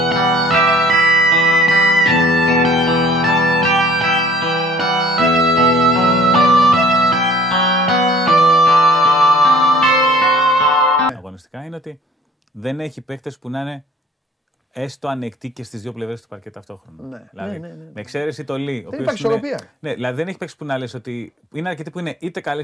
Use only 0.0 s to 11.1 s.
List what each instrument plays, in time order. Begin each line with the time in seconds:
Already playing: clean electric guitar E2 B2 E3, lead electric guitar F#5
0.12 lead electric guitar F#5
0.16 clean electric guitar G3
0.51 clean electric guitar G4, lead electric guitar E5
0.90 clean electric guitar E4, lead electric guitar B5
1.32 clean electric guitar E3
1.68 clean electric guitar G3, lead electric guitar B5
2.07 clean electric guitar E2, lead electric guitar A5
2.48 clean electric guitar B2
2.65 lead electric guitar G5
2.87 clean electric guitar E3
3.24 clean electric guitar G3, lead electric guitar A5
3.63 clean electric guitar G4, lead electric guitar G5
4.02 clean electric guitar E4, lead electric guitar G5
4.42 clean electric guitar E3
4.80 clean electric guitar G3, lead electric guitar F#5
5.18 clean electric guitar E2, lead electric guitar E5
5.57 clean electric guitar B2
5.96 clean electric guitar F#3
6.34 clean electric guitar B3, lead electric guitar D5
6.74 lead electric guitar E5
7.12 clean electric guitar E4, lead electric guitar G5
7.51 clean electric guitar F#3
7.88 clean electric guitar B3, lead electric guitar F#5
8.27 clean electric guitar E3, lead electric guitar D5
8.67 clean electric guitar D3
9.05 clean electric guitar D3
9.45 clean electric guitar C4
9.83 clean electric guitar A4, lead electric guitar C5
10.22 clean electric guitar F#4
10.61 clean electric guitar D3
10.99 clean electric guitar C4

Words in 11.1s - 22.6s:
αγωνιστικά, είναι ότι δεν έχει παίκτες που να είναι έστω ανεκτοί και στις δύο πλευρές του παρκέ ταυτόχρονα. Ναι. Δηλαδή, Ναι, ναι, ναι. με εξαίρεση το Λί. ο οποίος υπάρχει είναι- ισορροπία. Ναι, δηλαδή δεν έχει παίξει που να λες ότι είναι αρκετοί που είναι είτε καλοί